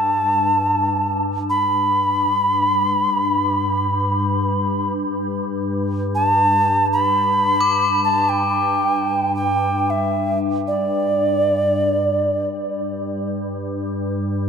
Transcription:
Already playing: G2 A5 E6
1.50 B5
6.15 A5
6.93 B5
7.61 D6
8.04 A5
8.29 G5
9.35 G5
9.90 E5
10.68 D5
11.78 G2

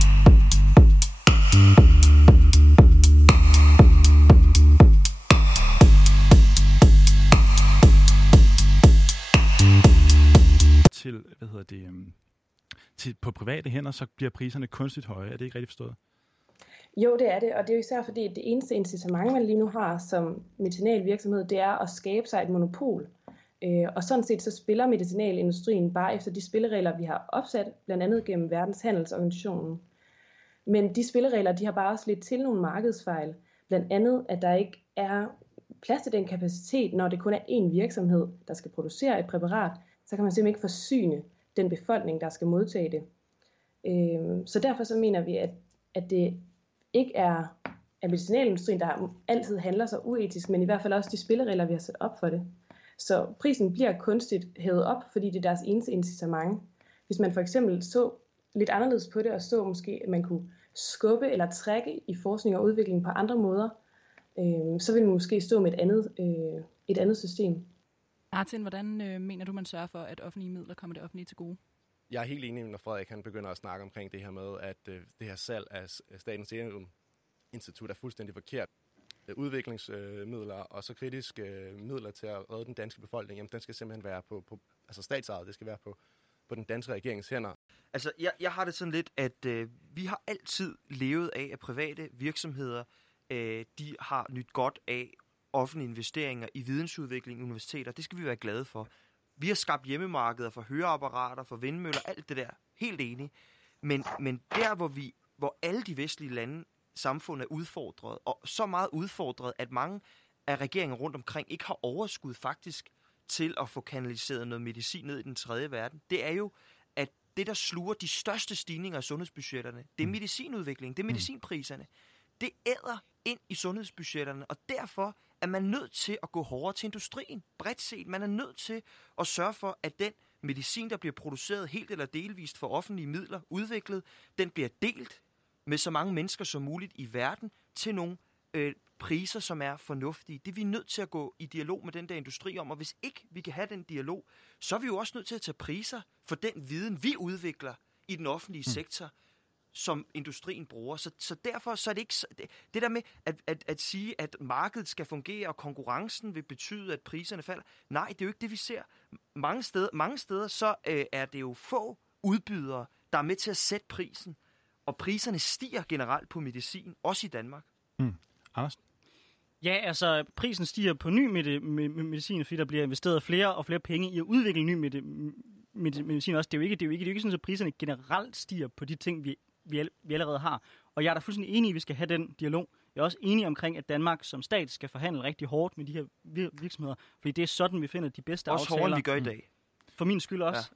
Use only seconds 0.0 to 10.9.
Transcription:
Already playing: G1
0.01 closed hi-hat
0.26 kick
0.52 G1, closed hi-hat
0.77 kick
1.02 closed hi-hat
1.27 finger snap, kick
1.52 G2, closed hi-hat
1.78 D2, kick
2.03 closed hi-hat
2.28 kick
2.53 D2, closed hi-hat
2.78 D2, kick
3.04 closed hi-hat
3.29 finger snap, kick
3.54 closed hi-hat
3.79 D2, kick
4.04 closed hi-hat
4.30 kick
4.55 D2, closed hi-hat
4.80 kick
5.05 closed hi-hat
5.31 finger snap, kick
5.56 D1, closed hi-hat
5.81 G1, kick, ride
6.06 closed hi-hat
6.31 kick, ride
6.57 G1, closed hi-hat
6.82 G1, kick, ride
7.07 closed hi-hat
7.32 finger snap, kick, ride
7.58 closed hi-hat
7.83 G1, kick, ride
8.08 closed hi-hat
8.33 kick, ride
8.58 G1, closed hi-hat
8.84 kick, ride
9.09 closed hi-hat
9.34 finger snap, kick, ride
9.59 G2, closed hi-hat
9.84 D2, kick, ride
10.10 closed hi-hat
10.35 kick, ride
10.60 D2, closed hi-hat

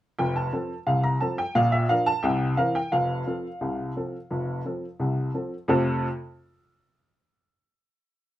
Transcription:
0.19 F1 F2 G5
0.36 A5
0.53 F3 C4 A4
0.87 C2 C3 F5
1.03 A#5
1.20 F3 C4 A4 A5
1.38 G5
1.55 A#1 A#2 F5
1.72 E5
1.89 F3 D4 A#4 F5
2.06 A5
2.23 C2 C3 G5
2.57 E3 C4 A#4 F5
2.75 G5
2.92 F1 F2 F5
3.27 F3 C4 A4
3.61 C2 C3
3.96 F3 C4 A4
4.31 F1 F2
4.65 F3 C4 A4
4.99 C2 C3
5.34 F3 C4 A4
5.68 F2 C3 A3 C4 F4 A4

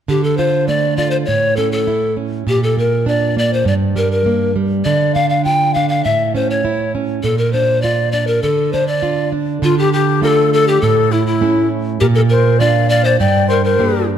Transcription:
0.08 D3 G4
0.24 A4
0.37 F4 C5
0.68 A3 D5
0.97 F4 D5
1.11 C5
1.26 A2 C#5
1.57 C#4 A4
1.72 A4
1.87 E4
2.17 C#4
2.47 A#2 G4
2.64 A4
2.77 A#3 A#4
3.06 D4 D5
3.37 A#3 D5
3.53 C5
3.65 G2 D5
3.96 G3 A#4
4.11 A#4
4.26 A#3
4.56 G3
4.85 D3 D5
5.14 D4 F5
5.29 F5
5.44 F4 G5
5.74 D4 F5
5.89 F5
6.04 A2 E5
6.35 C#4 C5
6.50 C#5
6.65 E4
6.95 C#4
7.23 A#2 A4
7.38 A#4
7.53 D4 C5
7.82 F4 D5
8.12 D4 D5
8.27 A#4
8.43 D3 A4
8.73 D4 C5
8.87 D5
9.03 F4
9.32 D4
9.62 D3 F4
9.78 G4
9.93 G4
10.22 A3 D4 F4 A4 A#4
10.28 A4
10.53 A4
10.68 G4
10.82 A2 A4
11.12 E4
11.26 E4
11.41 A3 C#4 E4
12.00 A#2 G4 A#4
12.14 A4 A#4
12.30 A#4 C5
12.60 A#3 D4 F4 D5 F5
12.89 D5 F5
13.04 C5 D5
13.20 G2 D5 G5
13.48 A#4 C5
13.64 A#4 C5
13.79 A#3 D4 G4

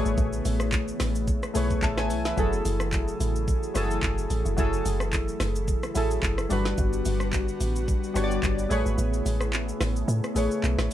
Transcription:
Already playing: C#3 E3 A3 B3 E4 G#4 B4 C#5
0.05 G#1, shaker
0.18 A1, kick, shaker
0.33 shaker
0.45 A1, open hi-hat, shaker
0.60 cross-stick, shaker
0.72 kick, clap, shaker
0.88 shaker
1.00 A1, cross-stick, snare, open hi-hat, shaker
1.15 shaker
1.28 kick, shaker
1.43 cross-stick, shaker
1.54 B1 A3 G#4 B4 C#5, open hi-hat, shaker
1.70 kick, shaker
1.82 A1 E5 A5, kick, clap, shaker
1.98 C#5 G#5, cross-stick, snare, shaker
2.10 B1, open hi-hat, shaker
2.25 B4 E5, snare, shaker
2.36 F#1 C#3 F#3 A3 E4 G#4 A4, kick, shaker
2.53 shaker
2.65 F#1, open hi-hat, shaker
2.80 cross-stick, shaker
2.93 kick, clap, shaker
3.08 shaker
3.20 A1, open hi-hat, shaker
3.36 shaker
3.48 kick, shaker
3.63 shaker
3.74 F#1 F#3 E4 G#4 A4, cross-stick, open hi-hat, shaker
3.91 shaker
4.03 F#1, kick, clap, shaker
4.18 shaker
4.30 A1, open hi-hat, shaker
4.45 F#1, shaker
4.57 F#1 F#3 E4 G#4 A4, kick, shaker
4.73 shaker
4.85 F#1, open hi-hat, shaker
5.00 cross-stick, shaker
5.13 kick, clap, shaker
5.28 shaker
5.40 F#1, cross-stick, snare, open hi-hat, shaker
5.56 shaker
5.68 kick, shaker
5.83 cross-stick, shaker
5.94 A1 F#3 E4 G#4 A4, open hi-hat, shaker
6.11 shaker
6.23 F#1, kick, clap, shaker
6.38 cross-stick, shaker
6.49 G1 D3 G3 B3 D4 F#4 B4, open hi-hat, shaker
6.65 snare, shaker
6.78 G1, kick, shaker
6.93 shaker
7.05 G1, open hi-hat, shaker
7.20 cross-stick, shaker
7.33 kick, clap, shaker
7.48 shaker
7.61 A1, open hi-hat, shaker
7.76 shaker
7.88 kick, shaker
8.04 shaker
8.14 G1 G3 D4 F#4 C#5, cross-stick, open hi-hat, shaker
8.24 D5
8.31 shaker
8.43 G1, kick, clap, shaker
8.59 shaker
8.69 A1 C#3 A3 E4 G#4 B4 C#5, open hi-hat, shaker
8.86 G#1, shaker
8.98 A1, shaker
9.13 shaker
9.26 A1, open hi-hat, shaker
9.41 cross-stick, shaker
9.53 clap, shaker
9.69 shaker
9.81 A1, cross-stick, snare, open hi-hat, shaker
9.96 shaker
10.08 A2, shaker
10.24 cross-stick, shaker
10.35 A1 A3 G#4 B4 C#5, open hi-hat, shaker
10.51 shaker
10.64 B1, clap, shaker
10.78 A1, cross-stick, snare, shaker

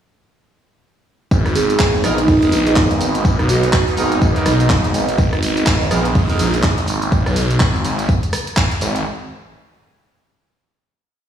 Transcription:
1.31 G#1 G#2 A#3 B3 D#4, kick, tambourine
1.46 cross-stick, snare, closed hi-hat, tambourine
1.55 G#4, open hi-hat, tambourine
1.70 closed hi-hat, tambourine
1.79 G#1, kick, snare, clap, tambourine
1.95 tambourine
2.04 A#1 B3 D#4 G#4 A#4, cross-stick, open hi-hat, tambourine
2.18 D#4, closed hi-hat, tambourine
2.28 D#4, kick, open hi-hat, tambourine
2.42 B3 D#4 G#4 A#4, snare, closed hi-hat, tambourine
2.52 A#1, open hi-hat, tambourine
2.67 closed hi-hat, tambourine
2.76 kick, snare, clap, tambourine
2.91 G#1, closed hi-hat, tambourine
3.01 open hi-hat, tambourine
3.15 closed hi-hat, tambourine
3.25 kick, tambourine
3.39 B1, cross-stick, closed hi-hat, tambourine
3.49 F#4, open hi-hat, tambourine
3.63 snare, closed hi-hat, tambourine
3.73 kick, snare, clap, tambourine
3.88 closed hi-hat, tambourine
3.97 G#1 B3 D#4 G#4 A#4, open hi-hat, tambourine
4.12 snare, closed hi-hat, tambourine
4.22 kick, tambourine
4.36 B3 D#4 G#4 A#4, snare, closed hi-hat, tambourine
4.45 B1, cross-stick, snare, open hi-hat, tambourine
4.60 closed hi-hat, tambourine
4.70 kick, snare, clap, tambourine
4.84 G#1, closed hi-hat, tambourine
4.94 open hi-hat, tambourine
5.09 G#1, closed hi-hat, tambourine
5.18 G#1, kick, tambourine
5.33 cross-stick, snare, closed hi-hat, tambourine
5.43 open hi-hat, tambourine
5.57 closed hi-hat, tambourine
5.67 G#1, kick, snare, clap, tambourine
5.82 tambourine
5.91 A#1 B3 D#4 G#4 A#4, cross-stick, open hi-hat, tambourine
6.05 closed hi-hat, tambourine
6.15 kick, open hi-hat, tambourine
6.29 B3 D#4 G#4 A#4, snare, closed hi-hat, tambourine
6.39 A#1, open hi-hat, tambourine
6.54 closed hi-hat, tambourine
6.63 kick, snare, clap, tambourine
6.78 G#1, closed hi-hat, tambourine
6.87 open hi-hat, tambourine
7.02 closed hi-hat, tambourine
7.12 kick, tambourine
7.26 B1, cross-stick, closed hi-hat, tambourine
7.36 open hi-hat, tambourine
7.50 closed hi-hat, tambourine
7.60 G#1, kick, clap, tambourine
7.75 tambourine
7.85 G#1, open hi-hat, tambourine
7.99 closed hi-hat, tambourine
8.09 kick, tambourine
8.23 closed hi-hat, tambourine
8.33 cross-stick, open hi-hat, tambourine
8.47 closed hi-hat, tambourine
8.57 kick, clap, tambourine
8.71 closed hi-hat, tambourine
8.81 G#1, open hi-hat, tambourine
8.96 closed hi-hat, tambourine

